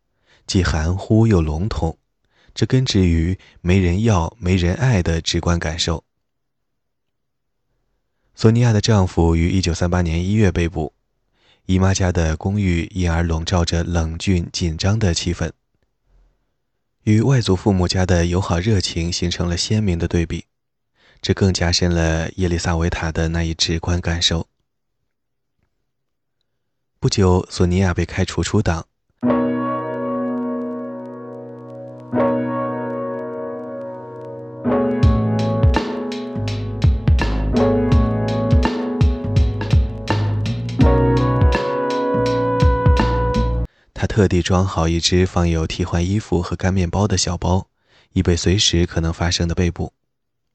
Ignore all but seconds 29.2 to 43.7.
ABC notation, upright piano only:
X:1
M:4/4
L:1/8
Q:"Swing 16ths" 1/4=83
K:B
V:1 name="Upright piano"
[B,,B,DAc]8 | [B,,B,DAc]6- [B,,B,DAc] [B,,=A,B,Gc]- | [B,,=A,B,Gc]6- [B,,A,B,Gc] [B,,A,B,Gc]- | [B,,=A,B,Gc]6- [B,,A,B,Gc] z |
[C,B,DFc]8 |]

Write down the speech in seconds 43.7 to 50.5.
他特地装好一只放有替换衣服和干面包的小包，以备随时可能发生的被捕。